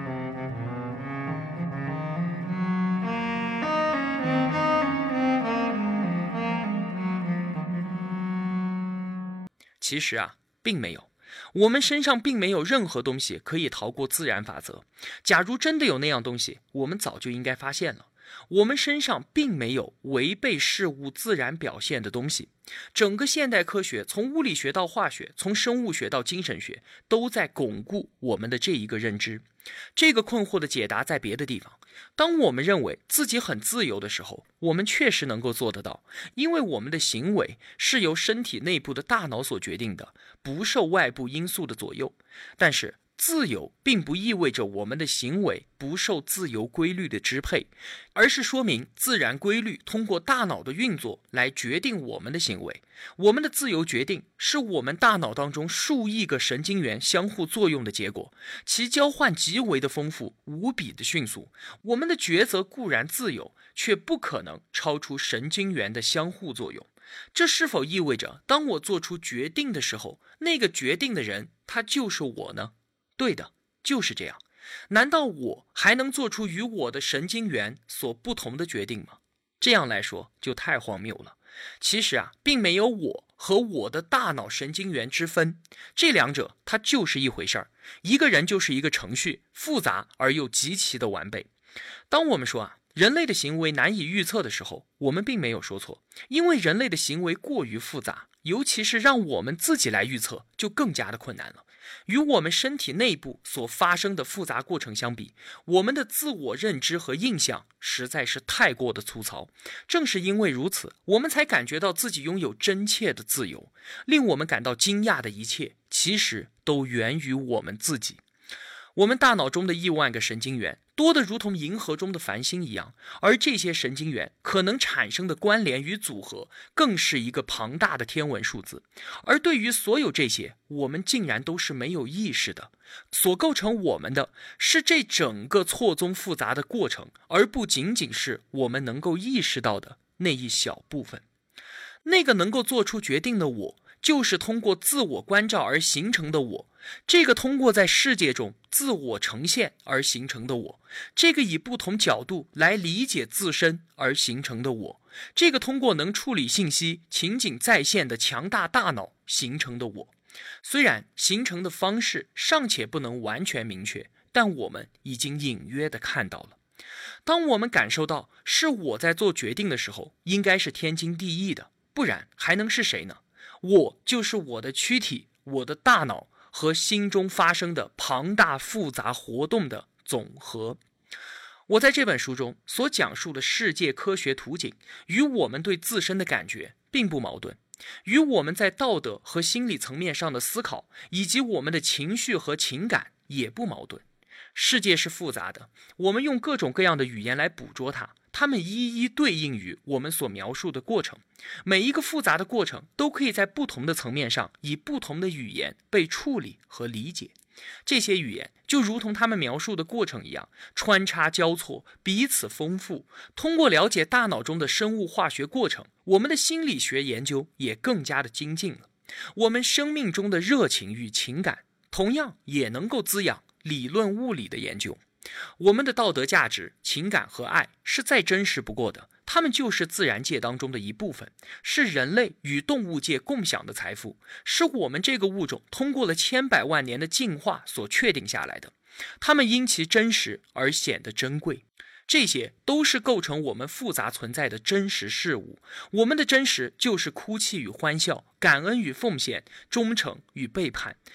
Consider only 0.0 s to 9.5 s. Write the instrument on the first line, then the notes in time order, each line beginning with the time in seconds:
cello
0.06 C3
0.36 C3
0.52 A#2
0.66 B2
0.97 C#3
1.27 D#3
1.57 F3
1.72 C#3
1.87 D#3
2.16 F3
2.46 F#3
3.05 A#3
3.63 D#4
3.93 C#4
4.22 D#3 C4
4.52 D#4
4.82 C#4
5.12 C4
5.44 A#3
5.73 G#3
6.03 F3
6.33 A#3
6.64 G#3
6.93 F#3
7.25 F3
7.55 D#3
7.72 F3
7.87 F#3